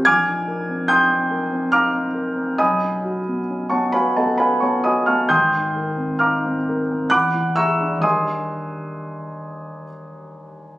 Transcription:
0.05 A#1 G#5 D6 F6 G#6
0.27 D#4
0.47 A#4
0.69 C4
0.88 D#4 G5 C6 D#6 G6
1.09 C4
1.31 A#4
1.52 C4
1.72 D#4 F5 A#5 D6 F6
1.94 C4
2.14 A#4
2.36 C4
2.58 B1 D#5 G#5 B5 D#6
2.83 C#4
3.04 F#4
3.28 B3
3.50 C#4
3.70 B3 C#5 F#5 A5 C#6
3.92 F#4 B4 F5 G#5 B5
4.16 B3 A4 D#5 F#5 A5
4.38 C#4 B4 F5 G#5 B5
4.60 B3 C#5 F#5 A5 C#6
4.84 F#4 D#5 G#5 B5 D#6
5.06 B3 F5 A5 C#6 F6
5.29 G#1 G5 C6 D#6 G6
5.54 D#4
5.76 A#4
5.97 C4
6.19 D#4 F5 A#5 D6 F6
6.45 C4
6.69 A#4
6.91 C4
7.10 E2 F#5 B5 D6 F#6
7.34 E4
7.56 G#4 E5 A#5 C#6 E6
7.80 D4
7.98 D#2 G3 D4 G4 D#6
8.02 A#4 D#5 G#5 C6

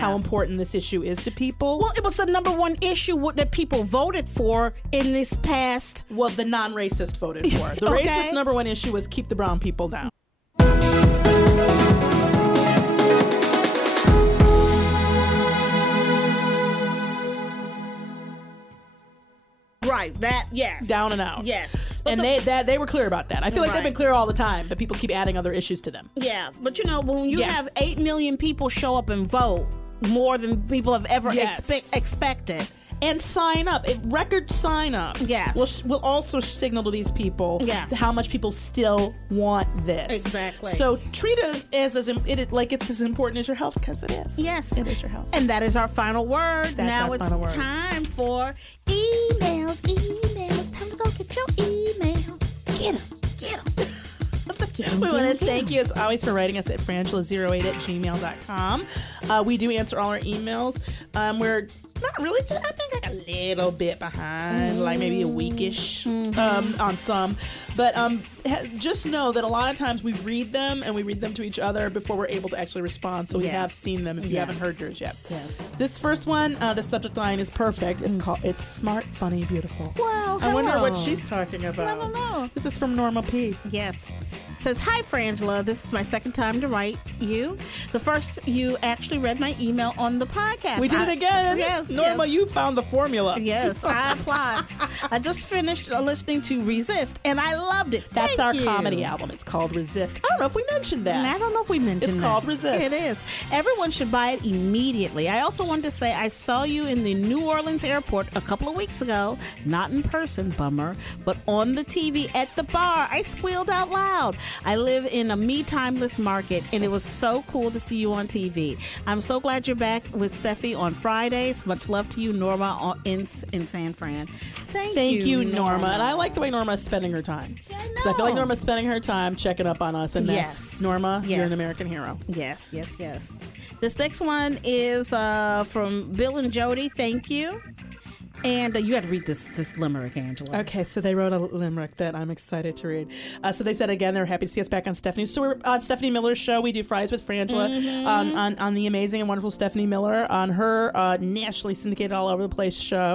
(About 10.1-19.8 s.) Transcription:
10.60 B2 E3 G#3 B3 E4 G#4 B4 E5, kick, snare, closed hi-hat
10.70 E2 E4 B4, closed hi-hat
10.81 B1 E4, open hi-hat
10.92 E2 E4 G#4 B4 E5, closed hi-hat
11.03 E4, kick, closed hi-hat
11.14 E4 B4, closed hi-hat
11.25 E2 G#3 E4 G#4 B4 E5 G#5, snare, open hi-hat
11.36 E2 E4 E5, closed hi-hat
11.47 E4, kick, snare, closed hi-hat
11.57 E4 G#4 B4 E5, closed hi-hat
11.68 E2 F#3 E4 F#4, open hi-hat
11.79 E2 E4 G#4 B4 E5, snare, closed hi-hat
11.90 E4, kick, closed hi-hat
12.01 C#4 E4 G#4 B4 C#5, closed hi-hat
12.12 E2 E4, snare, open hi-hat
12.23 E2 E4 E5, closed hi-hat
12.33 C#3 G#3 C#4 D#4 E4 G#4 C#5 E5, kick, snare, closed hi-hat
12.44 C#2 E4 G#4, closed hi-hat
12.55 B1 C#4 G#4, snare, open hi-hat
12.66 C#2 G#4 D#5 E5 G#5, closed hi-hat
12.77 C#4 G#4, kick, snare, closed hi-hat
12.88 E4 G#4, closed hi-hat
12.99 C#2 G#3 C#4 G#4, snare, open hi-hat
13.10 C#2 D#4 F#4 G#4 B4 D#5, closed hi-hat
13.20 D#3 F#3 B3 D#4 F#4, kick, snare, closed hi-hat
13.31 F#4 B4, snare, closed hi-hat
13.42 B1 D#4, snare, open hi-hat
13.53 B1 F#4 D#5, snare, closed hi-hat
13.64 D#4 F#4, kick, snare, closed hi-hat
13.75 C#4 D#4 F#4 B4 C#5, snare, closed hi-hat
13.86 B1 D#4 F#4, snare, open hi-hat
13.97 B1 F#4 D#5, snare, closed hi-hat
14.07 E2 E3 G#3 B3 E4 G#4 B4, kick, snare
14.40 E2 E4 G#4 B4, kick, crash

